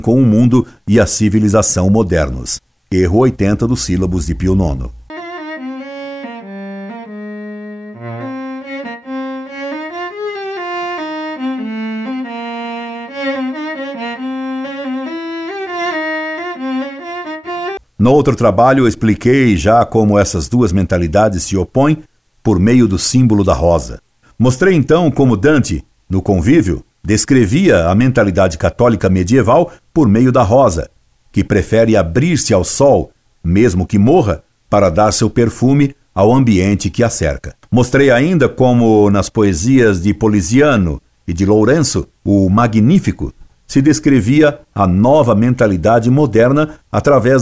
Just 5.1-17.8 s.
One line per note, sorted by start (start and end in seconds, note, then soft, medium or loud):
5.17 5.38 F4 medium
5.37 5.59 D#4 medium
5.60 5.81 C4 medium
5.80 6.24 C#4 medium
6.23 6.45 A#3 medium
6.45 6.88 G3 medium
6.89 7.11 A#3 medium
7.10 7.96 G#3 medium
7.98 8.19 A#2 medium
8.20 8.63 C4 medium
8.65 8.85 C#4 medium
8.84 8.92 A#3 medium
9.05 9.48 C4 medium
9.50 9.70 C#4 medium
9.71 9.92 D#4 medium
9.93 10.13 F4 medium
10.14 10.34 G#4 medium
10.35 10.56 G4 medium
10.57 10.98 F4 medium
10.97 11.40 D#4 medium
11.40 11.61 C4 medium
11.62 12.04 A3 medium
12.06 12.26 C4 medium
12.26 13.10 A#3 medium
13.12 13.33 C#4 loud
13.35 13.56 C4 medium
13.55 13.77 D#4 medium
13.78 13.99 C#4 medium
13.98 14.19 A#3 medium
14.19 14.61 C4 medium
14.64 14.85 C#4 medium
14.84 15.06 C4 medium
15.06 15.49 E4 medium
15.50 15.71 G4 medium
15.70 15.92 F4 loud
15.92 16.37 D#4 medium
16.38 16.59 F4 medium
16.59 16.81 C4 medium
16.81 17.03 C#4 medium
17.02 17.24 F4 medium
17.25 17.33 D#4 medium
17.45 17.67 F4 medium
17.68 17.77 G4 medium